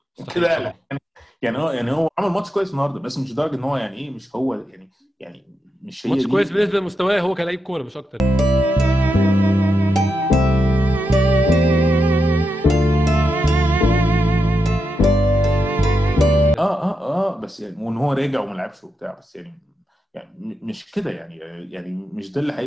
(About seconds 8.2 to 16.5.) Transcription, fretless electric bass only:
8.20 8.59 C2 medium
8.76 9.07 C2 medium
9.15 10.07 G2 medium
10.32 10.93 C2 medium
11.10 11.41 C2 medium
11.49 12.41 E2 medium
12.65 13.27 D2 medium
13.44 13.75 D2 medium
13.83 14.75 A1 loud
15.00 15.62 G1 medium
15.79 16.10 G1 medium
16.18 16.54 D2 medium

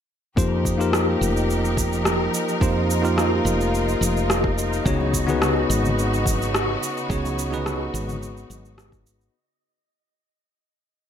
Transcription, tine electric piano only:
0.36 0.76 A#3 medium
0.36 0.76 D#4 medium
0.36 0.76 F4 medium
0.36 0.76 G4 medium
0.36 0.76 C5 medium
0.78 2.57 A#3 medium
0.78 2.58 D#4 medium
0.78 2.58 F4 medium
0.78 2.58 G4 medium
0.78 2.59 A#4 loud
2.60 3.00 A#3 medium
2.60 3.00 D#4 medium
2.60 3.00 F4 medium
2.60 3.01 G4 medium
2.60 3.01 C5 medium
3.02 4.81 A#3 medium
3.02 4.82 D#4 medium
3.02 4.82 F4 medium
3.02 4.83 G4 medium
3.02 4.83 A#4 loud
4.85 5.24 B3 medium
4.85 5.25 D#4 medium
4.85 5.25 F#4 medium
4.85 5.25 G#4 medium
4.85 5.25 C#5 medium
5.27 7.06 B3 loud
5.27 7.06 D#4 medium
5.27 7.07 F#4 medium
5.27 7.07 G#4 medium
5.27 7.08 B4 loud
7.09 7.49 B3 medium
7.09 7.49 D#4 medium
7.09 7.49 F#4 medium
7.09 7.49 G#4 medium
7.09 7.49 C#5 medium
7.50 9.30 B3 loud
7.50 9.30 D#4 medium
7.50 9.31 F#4 medium
7.50 9.31 G#4 medium
7.50 9.32 B4 loud

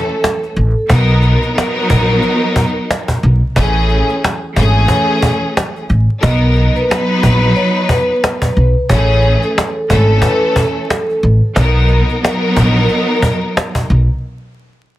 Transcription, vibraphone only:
0.00 0.85 A4 medium
6.23 6.72 D#5 loud
6.76 7.52 B4 medium
7.56 7.86 C#5 medium
7.89 8.85 B4 medium
8.89 9.39 C#5 loud
9.42 10.18 A4 medium
10.22 10.52 B4 medium
10.56 11.52 A4 medium

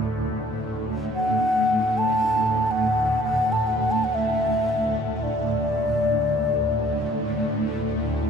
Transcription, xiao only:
1.15 1.99 F#5 medium
1.98 2.66 A5 medium
2.66 2.73 A5 medium
2.72 3.23 F#5 medium
3.24 3.54 F#5 medium
3.52 3.69 A5 medium
3.67 3.79 F#5 medium
3.80 3.93 F#5 medium
3.91 4.06 A5 medium
4.04 4.16 F#5 medium
4.15 5.16 E5 medium
5.16 5.25 E5 soft
5.23 7.29 D5 medium

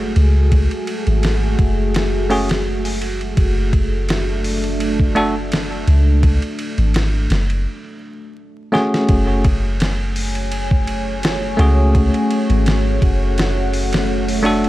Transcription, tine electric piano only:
2.30 2.48 A3 medium
2.30 2.48 C#4 medium
2.30 2.49 F#4 medium
2.30 2.49 G#4 loud
5.15 5.34 A3 loud
5.15 5.34 D4 medium
5.15 5.34 F#4 medium
5.15 5.35 A4 loud
8.72 9.44 A3 medium
8.72 9.44 C#4 medium
8.72 9.45 F#4 medium
8.72 9.45 G#4 loud
11.57 14.40 A3 medium
11.57 14.40 C#4 medium
11.57 14.41 F#4 medium
11.57 14.41 G#4 loud
14.43 14.69 A3 medium
14.43 14.69 D4 medium
14.43 14.69 F#4 medium
14.43 14.69 A4 loud

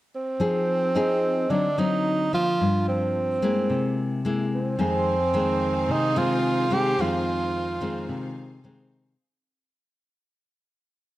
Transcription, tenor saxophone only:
0.15 1.52 C4 medium
1.51 1.79 D4 medium
1.78 2.32 D#4 medium
2.34 2.84 F4 loud
2.88 4.21 C4 medium
4.54 5.93 C4 medium
5.91 6.19 D#4 medium
6.18 6.75 F4 loud
6.74 7.02 G4 medium
7.01 8.64 F4 loud

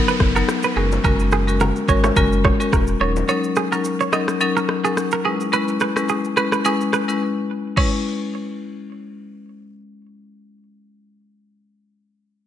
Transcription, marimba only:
0.00 0.32 F#3 medium
0.00 0.32 B3 medium
0.00 0.32 D#4 medium
0.00 0.32 A#4 loud
0.35 0.56 F#3 medium
0.35 0.56 B3 medium
0.35 0.56 D#4 medium
0.35 0.56 A#4 medium
0.76 0.98 G#3 medium
0.76 0.98 C#4 medium
0.76 0.98 F#4 medium
0.76 0.98 A#4 medium
1.04 1.26 G#3 medium
1.04 1.26 C#4 medium
1.04 1.26 F#4 medium
1.04 1.26 A#4 loud
1.48 1.68 G#3 medium
1.48 1.68 C#4 medium
1.48 1.68 F#4 medium
1.48 1.68 A#4 medium
1.88 2.10 G#3 medium
1.88 2.10 C#4 medium
1.88 2.10 F#4 medium
1.88 2.10 A#4 medium
2.16 2.56 G#3 medium
2.16 2.56 C#4 medium
2.16 2.56 F#4 medium
2.16 2.56 A#4 loud
2.60 2.80 G#3 medium
2.60 2.80 C#4 medium
2.60 2.80 F#4 medium
2.60 2.80 A#4 medium
3.00 3.22 F#3 medium
3.00 3.22 C#4 medium
3.00 3.22 D#4 medium
3.00 3.22 A#4 medium
3.28 3.50 F#3 medium
3.28 3.50 C#4 medium
3.28 3.50 D#4 medium
3.28 3.50 A#4 medium
3.72 3.92 F#3 medium
3.72 3.92 C#4 medium
3.72 3.92 D#4 medium
3.72 3.93 A#4 medium
4.13 4.34 F#3 medium
4.13 4.34 C#4 medium
4.13 4.34 D#4 medium
4.13 4.35 A#4 medium
4.41 4.80 F#3 medium
4.41 4.81 C#4 medium
4.41 4.81 D#4 medium
4.41 4.81 A#4 loud
4.84 5.04 F#3 medium
4.84 5.05 C#4 medium
4.84 5.05 D#4 medium
4.84 5.05 A#4 medium
5.25 5.46 G#3 medium
5.25 5.46 C#4 medium
5.25 5.47 E4 medium
5.25 5.47 B4 medium
5.52 5.74 G#3 medium
5.52 5.74 C#4 medium
5.52 5.75 E4 medium
5.52 5.75 B4 loud
5.96 6.16 G#3 medium
5.96 6.16 C#4 medium
5.96 6.17 E4 medium
5.96 6.17 B4 medium
6.36 6.58 G#3 medium
6.36 6.58 C#4 medium
6.36 6.59 E4 medium
6.36 6.59 B4 medium
6.64 7.05 G#3 medium
6.64 7.05 C#4 medium
6.64 7.05 E4 medium
6.64 7.05 B4 loud
7.08 7.21 G#3 medium
7.08 7.21 C#4 medium
7.08 7.21 E4 medium
7.08 7.21 B4 medium
7.77 11.47 G#3 medium
7.77 11.47 C#4 medium
7.77 11.48 E4 medium
7.77 11.48 B4 medium

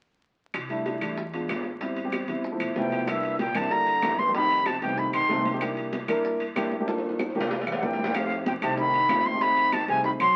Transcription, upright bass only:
0.54 0.98 C2 medium
1.02 1.46 E2 medium
1.49 2.23 A1 medium
2.28 2.58 G1 medium
2.60 2.75 B1 medium
2.75 3.49 C2 medium
3.55 3.99 G2 medium
4.03 4.76 F2 medium
4.82 5.11 C2 medium
5.29 6.03 C2 medium
6.08 6.52 G2 medium
6.55 7.29 G2 medium
7.35 7.64 C2 medium
7.67 7.81 E2 medium
7.83 8.56 F2 medium
8.62 9.06 C2 medium
9.09 9.83 F#1 medium
9.88 10.18 C2 medium
10.20 10.35 B1 medium

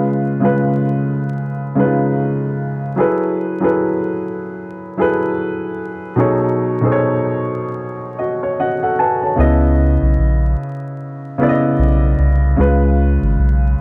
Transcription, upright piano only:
0.00 0.24 C#3 medium
0.00 0.24 G#3 medium
0.00 0.25 F4 medium
0.00 0.26 B4 medium
0.40 1.44 C#3 medium
0.40 1.45 G#3 medium
0.40 1.46 F4 medium
0.45 1.47 B4 medium
1.75 2.69 C#3 medium
1.75 2.70 G#3 medium
1.75 1.86 D#4 medium
1.80 2.71 B4 medium
1.85 2.74 F4 medium
2.96 3.43 F#3 medium
2.96 3.44 E4 medium
2.96 3.44 G#4 medium
2.96 3.45 A4 medium
3.00 3.45 B4 medium
3.60 4.64 F#3 medium
3.60 4.65 E4 medium
3.60 4.65 G#4 medium
3.60 4.66 A4 medium
3.64 4.66 B4 medium
4.97 5.90 F#3 medium
4.97 5.91 E4 medium
4.97 5.91 G#4 medium
4.97 5.92 A4 medium
5.01 5.92 B4 loud
6.16 6.63 B2 medium
6.16 6.64 F#3 medium
6.16 6.64 D#4 medium
6.16 6.65 G#4 medium
6.16 6.65 A4 medium
6.20 6.65 C#5 medium
6.81 7.85 B2 medium
6.81 7.85 F#3 medium
6.81 7.85 D#4 medium
6.81 7.86 G#4 medium
6.81 7.86 A4 medium
6.85 6.89 C5 medium
6.92 7.90 C#5 medium
8.19 8.41 F#4 soft
8.19 8.56 D#5 medium
8.43 8.58 C#5 medium
8.60 8.82 F#4 medium
8.60 8.81 D#5 medium
8.60 8.81 F#5 medium
8.83 8.98 A4 medium
8.83 8.98 F#5 medium
8.99 9.21 B4 medium
8.99 9.21 G#5 medium
8.99 9.21 A5 medium
9.23 9.61 C#5 soft
9.23 9.60 A5 medium
9.36 10.58 C#3 medium
9.36 10.59 B3 medium
9.36 10.60 E4 medium
9.40 10.60 D#5 loud
11.38 12.31 C#3 medium
11.38 12.31 B3 medium
11.38 12.32 E4 medium
11.43 11.48 D5 medium
11.49 12.36 D#5 loud
12.56 13.78 C#3 medium
12.56 13.79 G#3 medium
12.56 13.80 F4 medium
12.61 13.80 B4 medium

